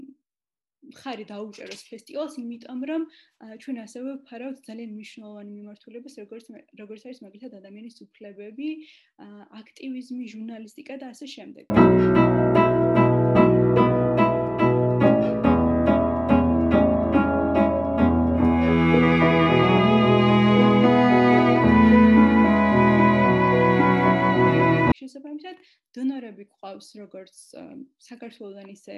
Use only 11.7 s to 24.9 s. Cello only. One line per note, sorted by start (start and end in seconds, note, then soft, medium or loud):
11.74 11.82 G#3 medium
12.15 12.23 G#3 soft
12.55 12.63 G#3 medium
12.95 13.03 G#3 medium
13.36 13.44 G#3 medium
13.78 13.86 G#3 soft
14.18 14.26 G#3 medium
14.60 14.68 G#3 soft
15.02 15.10 G#3 medium
15.44 15.52 G#3 soft
15.86 15.94 G#3 soft
16.29 16.37 G#3 soft
16.72 16.80 G#3 soft
17.15 17.23 G#3 soft
17.57 17.65 G#3 soft
17.99 18.07 G#3 soft
18.40 19.64 E3 medium
19.62 19.85 F#3 medium
19.84 20.04 A3 medium
20.03 20.84 G#3 medium
20.83 21.64 B3 medium
21.65 22.46 A3 medium
22.45 23.26 G#3 medium
23.25 24.47 F#3 medium
24.46 24.85 E3 medium
24.85 24.92 D#3 medium